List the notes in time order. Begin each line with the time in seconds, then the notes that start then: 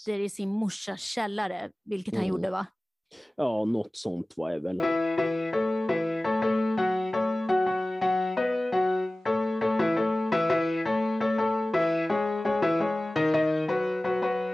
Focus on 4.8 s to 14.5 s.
4.83 E3 E4 E5
5.18 E3 E4 E5
5.53 A3 A4 C#5
5.89 E3 E4 E5
6.24 A3 A4 C#5
6.42 A3 A4 C#5
6.77 F#3 F#4 F#5
7.13 A3 A4 C#5
7.49 F#3 F#4 F#5
7.66 F#3 F#4 F#5
8.01 F#3 F#4 F#5
8.37 B3 B4 D#5
8.72 F#3 F#4 F#5
9.25 A3 A4 C#5
9.61 A3 A4 C#5
9.79 E3 E4 E5
9.96 A3 A4 C#5
10.32 E3 E4 E5
10.50 E3 E4 E5
10.85 A3 A4 C#5
11.20 A3 A4 C#5
11.38 A3 A4 C#5
11.74 E3 E4 E5
12.10 G#3 G#4 C#5
12.45 G#3 G#4 C#5
12.62 E3 E4 E5
12.80 G#3 G#4 C#5
13.16 D#3 D#4 D#5
13.34 D#3 D#4 D#5
13.68 F#3 F#4 B4
14.04 F#3 F#4 B4
14.22 F#3 F#4 B4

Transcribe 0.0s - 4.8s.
sitter i sin morsas källare, vilket han Mm. gjorde va? Ja, något sånt var det väl.